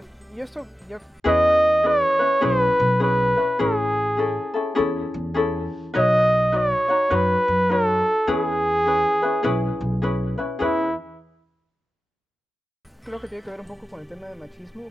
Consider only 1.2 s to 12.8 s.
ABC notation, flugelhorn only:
X:1
M:4/4
L:1/8
Q:"Swing" 1/4=103
K:E
V:1 name="Flugelhorn"
d2 c2 B2 B2 | G4 z4 | d2 c2 B2 A2 | G6 z2 |
E z6 z |]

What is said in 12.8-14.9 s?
creo que tiene que ver un poco con el tema del machismo.